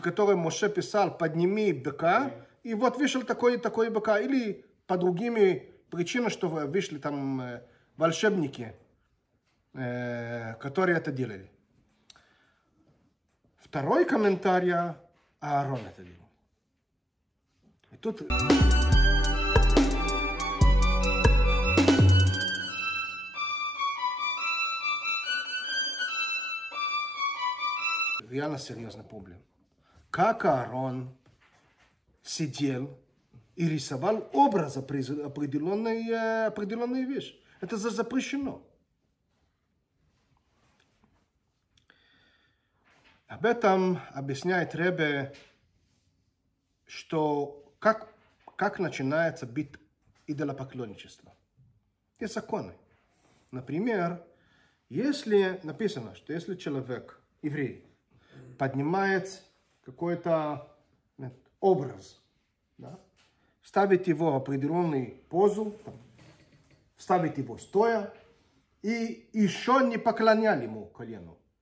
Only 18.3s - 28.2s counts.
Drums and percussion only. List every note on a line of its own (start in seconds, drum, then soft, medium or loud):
18.39 closed hi-hat medium
18.50 snare loud
18.71 closed hi-hat medium
18.82 closed hi-hat medium
18.92 closed hi-hat medium
19.24 closed hi-hat medium
19.56 cross-stick loud
19.56 closed hi-hat soft
19.63 closed hi-hat medium
19.70 closed hi-hat medium
19.77 snare loud
19.77 closed hi-hat medium
19.84 closed hi-hat medium
19.91 closed hi-hat medium
20.08 closed hi-hat medium
20.40 closed hi-hat medium
20.61 closed hi-hat medium
20.82 closed hi-hat medium
21.03 closed hi-hat medium
21.24 cross-stick loud
21.24 closed hi-hat medium
21.77 snare medium
21.77 closed hi-hat medium
21.88 snare loud
22.09 closed hi-hat medium
22.20 closed hi-hat medium
22.27 closed hi-hat medium
22.34 closed hi-hat medium
22.41 closed hi-hat medium
22.48 closed hi-hat soft
22.55 closed hi-hat soft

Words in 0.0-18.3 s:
которую Моше писал, подними быка, и вот вышел такой такой быка, или по другими причинам, что вышли там э, волшебники, э, которые это делали. Второй комментарий, Аарон это делал. И тут